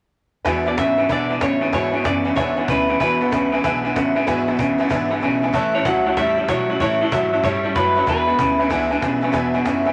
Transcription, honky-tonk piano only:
0.45 0.58 B4 loud
0.45 0.58 E5 loud
0.45 0.58 G#5 loud
0.65 0.72 B4 medium
0.65 0.73 E5 medium
0.65 0.73 G#5 medium
0.77 0.90 B4 medium
0.77 0.90 E5 medium
0.77 0.90 G#5 medium
0.98 1.05 B4 medium
0.98 1.05 E5 medium
0.98 1.05 G#5 medium
1.09 1.22 B4 medium
1.09 1.22 E5 medium
1.09 1.22 G#5 medium
1.30 1.37 B4 medium
1.30 1.37 E5 medium
1.30 1.37 G#5 medium
1.41 1.53 B4 medium
1.41 1.54 E5 medium
1.41 1.54 G#5 medium
1.61 1.68 B4 medium
1.61 1.69 E5 medium
1.61 1.69 G#5 medium
1.72 1.85 B4 loud
1.72 1.85 E5 medium
1.72 1.86 G#5 loud
1.92 2.00 B4 medium
1.92 2.00 E5 medium
1.92 2.00 G#5 medium
2.04 2.17 B4 medium
2.04 2.17 E5 medium
2.04 2.17 G#5 medium
2.24 2.32 B4 medium
2.24 2.32 E5 medium
2.24 2.32 G#5 medium
2.36 2.49 B4 loud
2.36 2.49 E5 medium
2.36 2.49 G#5 loud
2.56 2.63 B4 medium
2.56 2.64 E5 medium
2.56 2.64 G#5 medium
2.68 2.81 B4 medium
2.68 2.81 E5 medium
2.68 2.81 G#5 medium
2.89 2.96 B4 medium
2.89 2.96 E5 medium
2.89 2.96 G#5 medium
3.00 3.12 B4 loud
3.00 3.13 E5 medium
3.00 3.13 G#5 loud
3.21 3.28 B4 medium
3.21 3.28 E5 medium
3.21 3.28 F#5 medium
3.32 3.44 B4 medium
3.32 3.44 E5 medium
3.32 3.45 G#5 medium
3.52 3.59 B4 medium
3.52 3.60 E5 medium
3.52 3.60 G#5 loud
3.64 3.76 B4 loud
3.64 3.76 E5 loud
3.64 3.77 G#5 loud
3.84 3.91 B4 medium
3.84 3.91 E5 medium
3.84 3.91 G#5 loud
3.96 4.08 B4 medium
3.96 4.08 E5 medium
3.96 4.08 F#5 medium
4.16 4.22 B4 medium
4.16 4.23 E5 medium
4.16 4.23 G#5 loud
4.27 4.39 B4 loud
4.27 4.39 E5 loud
4.27 4.40 G#5 loud
4.48 4.54 B4 medium
4.48 4.55 E5 medium
4.48 4.55 G#5 medium
4.59 4.71 B4 medium
4.59 4.72 E5 medium
4.59 4.72 G#5 medium
4.79 4.86 B4 medium
4.79 4.86 E5 medium
4.79 4.87 G#5 loud
4.91 5.03 B4 loud
4.91 5.03 E5 loud
4.91 5.04 G#5 loud
5.10 5.17 B4 medium
5.10 5.18 E5 medium
5.10 5.18 G#5 medium
5.22 5.34 B4 medium
5.22 5.35 E5 medium
5.22 5.35 G#5 loud
5.43 5.50 B4 medium
5.43 5.50 E5 medium
5.43 5.50 G#5 medium
5.54 5.66 C#5 loud
5.54 5.66 E5 loud
5.54 5.67 A5 loud
5.74 5.81 C#5 medium
5.74 5.81 E5 medium
5.74 5.82 A5 medium
5.85 5.98 C#5 medium
5.85 5.98 E5 medium
5.85 5.98 A5 medium
6.06 6.13 C#5 medium
6.06 6.13 E5 medium
6.06 6.14 A5 medium
6.17 6.29 C#5 medium
6.17 6.30 E5 medium
6.17 6.30 A5 loud
6.38 6.45 C#5 medium
6.38 6.45 E5 medium
6.38 6.45 A5 medium
6.49 6.61 C#5 medium
6.49 6.62 E5 medium
6.49 6.62 A5 medium
6.69 6.76 C#5 medium
6.69 6.76 E5 medium
6.69 6.77 A5 medium
6.81 6.93 C#5 loud
6.81 6.93 E5 medium
6.81 6.94 A5 loud
7.01 7.08 C#5 medium
7.01 7.08 E5 medium
7.01 7.08 A5 medium
7.13 7.25 C#5 medium
7.13 7.25 E5 medium
7.13 7.25 A5 medium
7.32 7.39 C#5 medium
7.32 7.40 E5 medium
7.32 7.40 A5 medium
7.44 7.56 C#5 loud
7.44 7.57 E5 medium
7.44 7.57 A5 loud
7.64 7.71 C#5 medium
7.64 7.71 E5 medium
7.64 7.72 A5 medium
7.76 7.88 C#5 medium
7.76 7.88 E5 medium
7.76 7.89 A5 medium
7.96 8.03 C#5 medium
7.96 8.03 E5 medium
7.96 8.03 A5 medium
8.07 8.19 B4 loud
8.07 8.20 E5 medium
8.07 8.20 G#5 loud
8.27 8.34 B4 medium
8.27 8.34 E5 medium
8.27 8.34 G#5 medium
8.37 8.50 B4 medium
8.37 8.51 E5 medium
8.37 8.51 G#5 medium
8.58 8.66 B4 loud
8.58 8.66 E5 medium
8.58 8.66 G#5 loud
8.69 8.82 B4 loud
8.69 8.83 E5 loud
8.69 8.83 G#5 loud
8.90 8.97 B4 medium
8.90 8.98 E5 medium
8.90 8.98 G#5 medium
9.01 9.14 B4 medium
9.01 9.14 E5 medium
9.01 9.15 G#5 medium
9.22 9.29 B4 medium
9.22 9.29 E5 medium
9.22 9.30 G#5 loud
9.33 9.46 B4 loud
9.33 9.46 E5 loud
9.33 9.46 G#5 loud
9.54 9.61 B4 medium
9.54 9.61 E5 medium
9.54 9.61 G#5 loud
9.65 9.77 B4 medium
9.65 9.78 E5 medium
9.65 9.78 G#5 loud
9.86 9.93 B4 medium
9.86 9.93 E5 medium
9.86 9.93 G#5 loud

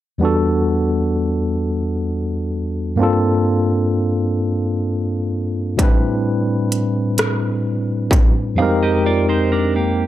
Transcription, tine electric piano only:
0.18 2.95 E2 medium
0.18 2.95 G3 soft
0.18 2.96 B3 medium
0.22 2.97 D4 soft
0.22 2.97 F#4 medium
0.22 2.98 A4 medium
2.96 5.73 G2 medium
2.96 5.74 A#3 medium
2.96 5.75 C4 medium
2.96 5.75 D4 medium
3.02 5.76 F4 medium
3.02 5.77 A4 medium
5.77 8.53 A2 medium
5.77 8.54 G3 medium
5.77 8.54 C4 medium
5.77 8.55 D4 medium
5.83 8.56 E4 medium
5.83 8.56 B4 medium
8.55 10.08 F2 medium
8.55 8.64 G3 soft
8.55 10.08 C4 medium
8.60 10.08 G#3 medium
8.60 10.08 D#4 medium
8.60 10.08 G4 medium
8.60 10.08 A#4 medium

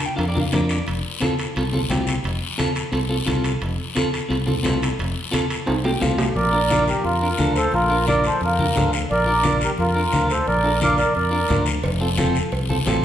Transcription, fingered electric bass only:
0.18 0.46 F2 medium
0.53 0.80 F2 medium
0.88 1.01 F1 medium
1.57 1.84 C2 medium
1.90 2.18 C2 loud
2.25 2.38 F1 medium
2.92 3.20 C2 medium
3.28 3.55 C2 medium
3.62 3.76 F1 loud
4.30 4.58 C2 medium
4.64 4.92 C2 loud
4.99 5.13 F1 medium
5.68 5.95 C2 medium
6.02 6.29 C2 loud
6.36 6.91 A#1 loud
7.04 7.32 F2 medium
7.39 7.66 D2 loud
7.72 8.28 A#1 loud
8.41 8.69 F2 medium
8.76 9.03 D2 loud
9.11 9.65 A#1 loud
9.79 10.06 F2 medium
10.13 10.41 D2 loud
10.48 11.02 A#1 loud
11.16 11.43 F2 medium
11.50 11.77 D2 loud
11.83 12.39 F1 loud
12.52 12.80 C2 medium
12.87 13.04 A1 loud

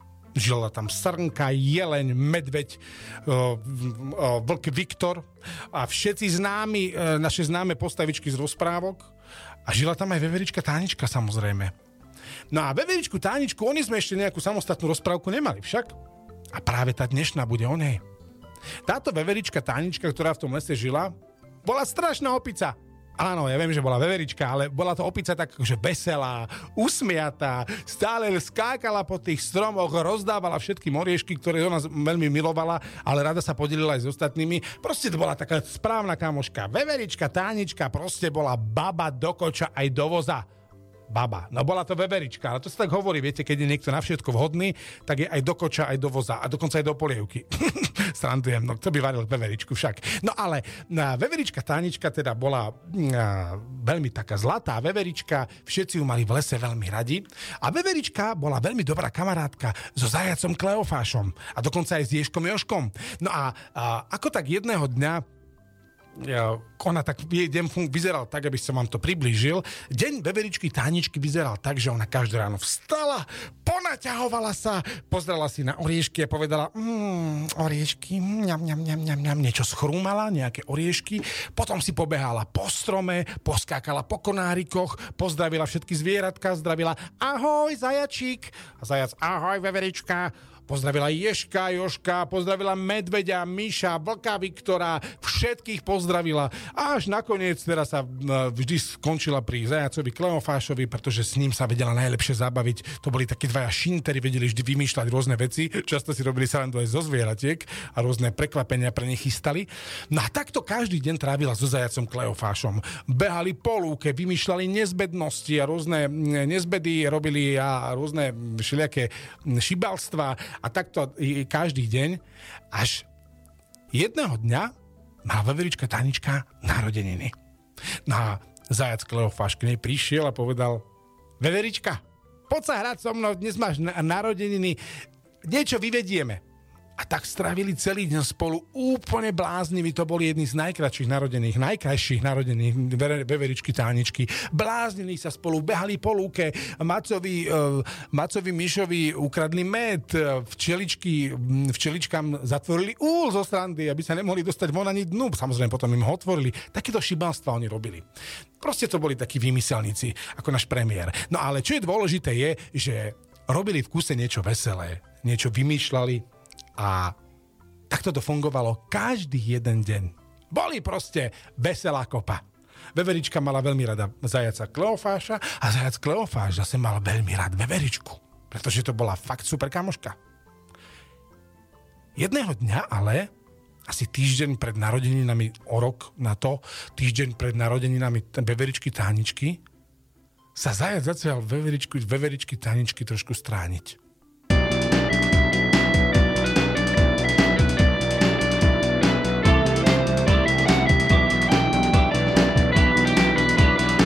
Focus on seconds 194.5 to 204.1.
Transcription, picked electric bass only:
194.50 194.65 B1 medium
194.70 194.85 B1 medium
194.91 195.06 B1 medium
195.11 195.26 B1 medium
195.33 195.47 B1 medium
195.52 195.67 B1 medium
195.73 195.88 B1 medium
195.94 196.09 B1 medium
196.15 196.30 B1 medium
196.35 196.50 B1 medium
196.57 196.71 B1 medium
196.78 196.92 B1 medium
196.97 197.12 B1 medium
197.18 197.33 B1 medium
197.39 197.53 B1 medium
197.59 197.74 B1 medium
197.79 197.94 B1 medium
198.00 198.15 B1 medium
198.20 198.35 B1 medium
198.41 198.56 B1 medium
198.62 198.77 B1 medium
198.82 198.97 B1 medium
199.02 199.18 B1 medium
199.24 199.39 B1 medium
199.45 199.60 C2 medium
199.65 199.80 C2 medium
199.86 200.01 C2 medium
200.07 200.22 C2 medium
200.28 200.43 C2 medium
200.48 200.63 C2 medium
200.69 200.84 C2 medium
200.90 201.05 C2 medium
201.11 201.25 B1 medium
201.32 201.46 B1 medium
201.52 201.67 B1 medium
201.73 201.87 B1 medium
201.93 202.08 B1 medium
202.14 202.29 B1 medium
202.35 202.49 B1 medium
202.55 202.70 B1 medium
202.76 202.91 B1 medium
202.96 203.11 B1 medium
203.17 203.32 B1 medium
203.37 203.52 B1 medium
203.59 203.73 B1 medium
203.79 203.94 B1 medium
204.00 204.05 B1 medium

